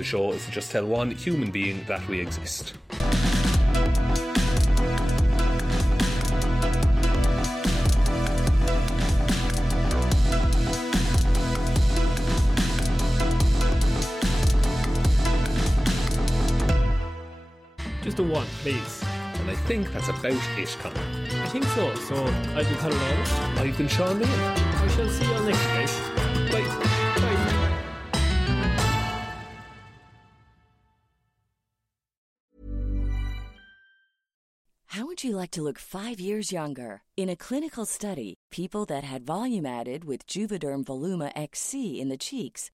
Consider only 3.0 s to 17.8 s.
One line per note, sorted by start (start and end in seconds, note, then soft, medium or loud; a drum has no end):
3.00 3.43 E1 loud
3.00 16.65 B3 medium
3.00 16.65 E4 medium
3.00 3.53 D5 medium
3.13 snare medium
3.13 closed hi-hat medium
3.24 snare medium
3.33 snare loud
3.33 closed hi-hat medium
3.45 3.52 G1 loud
3.45 snare medium
3.45 closed hi-hat soft
3.54 4.14 E1 loud
3.54 6.82 B4 medium
3.54 kick loud
3.54 closed hi-hat medium
3.75 3.81 E4 loud
3.75 3.81 B4 medium
3.75 3.81 E5 loud
3.75 closed hi-hat medium
3.86 kick medium
3.95 closed hi-hat medium
4.16 open hi-hat loud
4.36 4.76 E1 loud
4.36 snare loud
4.36 closed hi-hat medium
4.57 kick loud
4.57 closed hi-hat medium
4.60 closed hi-hat medium
4.64 closed hi-hat medium
4.77 5.17 E1 loud
4.77 closed hi-hat medium
4.98 finger snap medium
4.98 closed hi-hat medium
5.09 closed hi-hat soft
5.18 5.79 E1 loud
5.18 kick loud
5.18 closed hi-hat medium
5.39 5.46 E4 loud
5.39 5.46 B4 medium
5.39 5.46 E5 loud
5.39 closed hi-hat medium
5.59 finger snap medium
5.59 closed hi-hat medium
5.71 snare soft
5.80 5.99 E1 loud
5.80 kick medium
5.80 open hi-hat medium
6.01 6.40 E1 loud
6.01 snare loud
6.01 closed hi-hat medium
6.21 finger snap medium
6.21 closed hi-hat medium
6.25 closed hi-hat medium
6.28 closed hi-hat medium
6.42 6.81 E1 loud
6.42 closed hi-hat medium
6.62 6.69 E4 medium
6.62 6.69 B4 medium
6.62 6.69 E5 medium
6.62 closed hi-hat medium
6.73 closed hi-hat soft
6.83 7.43 E1 loud
6.83 10.11 D5 medium
6.83 kick loud
6.83 closed hi-hat medium
7.03 7.10 E4 medium
7.03 7.10 B4 medium
7.03 7.10 E5 loud
7.03 closed hi-hat medium
7.15 kick medium
7.24 closed hi-hat medium
7.44 open hi-hat medium
7.65 8.05 E1 loud
7.65 snare loud
7.65 closed hi-hat medium
7.85 kick loud
7.85 closed hi-hat medium
7.89 closed hi-hat medium
7.92 closed hi-hat medium
8.06 8.46 E1 loud
8.06 closed hi-hat medium
8.27 finger snap medium
8.27 closed hi-hat medium
8.38 closed hi-hat soft
8.47 9.07 E1 loud
8.47 kick loud
8.47 closed hi-hat medium
8.68 8.75 E4 loud
8.68 8.75 B4 medium
8.68 8.75 E5 loud
8.68 closed hi-hat medium
8.88 finger snap medium
8.88 closed hi-hat medium
9.00 snare soft
9.09 9.28 E1 loud
9.09 kick medium
9.09 open hi-hat medium
9.29 9.89 E1 loud
9.29 snare loud
9.29 closed hi-hat medium
9.50 finger snap medium
9.50 closed hi-hat medium
9.54 closed hi-hat medium
9.57 closed hi-hat medium
9.70 closed hi-hat medium
9.91 10.10 B1 loud
9.91 closed hi-hat medium
10.02 closed hi-hat soft
10.12 10.72 E1 loud
10.12 13.39 B4 medium
10.12 kick loud
10.12 closed hi-hat medium
10.12 crash medium
10.32 10.39 E4 medium
10.32 10.39 B4 medium
10.32 10.39 E5 loud
10.32 closed hi-hat medium
10.43 kick medium
10.53 closed hi-hat medium
10.53 crash soft
10.73 open hi-hat medium
10.94 11.33 E1 loud
10.94 snare loud
10.94 closed hi-hat medium
10.94 crash medium
11.14 kick loud
11.14 closed hi-hat soft
11.18 closed hi-hat medium
11.21 closed hi-hat medium
11.35 11.74 E1 loud
11.35 closed hi-hat medium
11.35 crash soft
11.55 finger snap medium
11.55 closed hi-hat soft
11.67 closed hi-hat soft
11.76 12.36 E1 loud
11.76 kick loud
11.76 closed hi-hat medium
11.76 crash medium
11.96 12.03 E4 loud
11.96 12.03 B4 medium
11.96 12.03 E5 loud
11.96 closed hi-hat medium
12.17 finger snap medium
12.17 closed hi-hat medium
12.17 crash soft
12.28 snare soft
12.38 12.57 E1 loud
12.38 kick medium
12.38 open hi-hat medium
12.58 12.98 E1 loud
12.58 snare loud
12.58 closed hi-hat medium
12.58 crash medium
12.79 finger snap medium
12.79 closed hi-hat soft
12.82 closed hi-hat medium
12.85 closed hi-hat medium
12.99 13.39 E1 loud
12.99 closed hi-hat medium
12.99 crash soft
13.20 13.27 E4 medium
13.20 13.27 B4 medium
13.20 13.27 E5 medium
13.20 closed hi-hat soft
13.31 closed hi-hat soft
13.40 14.00 E1 loud
13.40 16.68 A4 medium
13.40 kick loud
13.40 closed hi-hat medium
13.40 crash medium
13.61 13.68 E4 medium
13.61 13.68 B4 medium
13.61 13.68 E5 loud
13.61 closed hi-hat medium
13.72 kick medium
13.81 closed hi-hat medium
13.81 crash soft
14.02 open hi-hat medium
14.22 14.62 E1 loud
14.22 snare loud
14.22 closed hi-hat medium
14.22 crash medium
14.43 kick loud
14.43 closed hi-hat soft
14.47 closed hi-hat medium
14.50 closed hi-hat medium
14.63 15.03 E1 loud
14.63 closed hi-hat medium
14.63 crash soft
14.84 finger snap medium
14.84 closed hi-hat medium
14.95 closed hi-hat soft
15.05 15.65 E1 loud
15.05 kick loud
15.05 closed hi-hat medium
15.05 crash medium
15.25 15.32 E4 loud
15.25 15.32 B4 medium
15.25 15.32 E5 loud
15.25 closed hi-hat medium
15.46 finger snap medium
15.46 closed hi-hat medium
15.46 crash soft
15.57 snare soft
15.66 15.85 E1 loud
15.66 kick medium
15.66 open hi-hat loud
15.87 16.17 E1 loud
15.87 snare loud
15.87 closed hi-hat medium
15.87 crash medium
16.07 finger snap medium
16.07 closed hi-hat medium
16.11 closed hi-hat medium
16.14 closed hi-hat medium
16.19 16.58 E1 loud
16.28 closed hi-hat medium
16.28 crash soft
16.48 closed hi-hat medium
16.60 16.68 G1 loud
16.60 closed hi-hat soft
16.69 16.88 E1 loud
16.69 16.88 E3 medium
16.69 16.88 B3 medium
16.69 16.85 E4 medium
16.69 16.88 E4 medium
16.69 16.85 B4 medium
16.69 16.88 B4 medium
16.69 16.85 E5 loud
16.69 16.88 B5 medium
16.69 kick loud
16.69 floor tom loud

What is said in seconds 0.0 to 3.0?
the show is to just tell one human being that we exist.